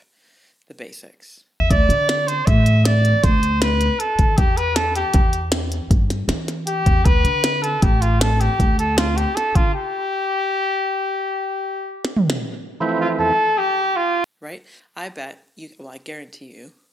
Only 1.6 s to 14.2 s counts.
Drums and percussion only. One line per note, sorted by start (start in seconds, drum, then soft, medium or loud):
1.71 kick medium
1.71 closed hi-hat medium
1.90 closed hi-hat soft
2.09 snare medium
2.09 closed hi-hat medium
2.28 closed hi-hat soft
2.47 kick medium
2.47 closed hi-hat medium
2.66 closed hi-hat medium
2.85 snare medium
2.85 closed hi-hat medium
3.05 closed hi-hat soft
3.24 kick medium
3.24 snare soft
3.24 closed hi-hat medium
3.43 closed hi-hat soft
3.62 snare medium
3.62 closed hi-hat medium
3.81 closed hi-hat soft
4.00 closed hi-hat medium
4.19 kick medium
4.19 closed hi-hat soft
4.38 kick medium
4.38 closed hi-hat medium
4.58 closed hi-hat soft
4.76 snare medium
4.76 closed hi-hat medium
4.96 closed hi-hat medium
5.14 kick medium
5.14 closed hi-hat medium
5.33 closed hi-hat medium
5.52 snare medium
5.52 closed hi-hat medium
5.72 closed hi-hat soft
5.91 kick medium
5.91 closed hi-hat medium
6.10 snare soft
6.10 closed hi-hat soft
6.29 snare medium
6.29 closed hi-hat medium
6.48 snare soft
6.48 closed hi-hat soft
6.67 closed hi-hat medium
6.86 kick medium
6.86 closed hi-hat soft
7.06 kick medium
7.06 closed hi-hat medium
7.25 closed hi-hat medium
7.44 snare medium
7.44 closed hi-hat medium
7.64 closed hi-hat soft
7.82 kick medium
7.82 closed hi-hat medium
8.02 closed hi-hat medium
8.21 snare loud
8.21 closed hi-hat medium
8.41 closed hi-hat medium
8.60 kick medium
8.60 closed hi-hat medium
8.79 closed hi-hat medium
8.98 snare medium
8.98 closed hi-hat medium
9.18 closed hi-hat soft
9.37 snare soft
9.37 closed hi-hat medium
9.55 kick medium
9.55 closed hi-hat soft
12.05 snare soft
12.17 mid tom soft
12.30 snare medium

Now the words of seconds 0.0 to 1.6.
the basics,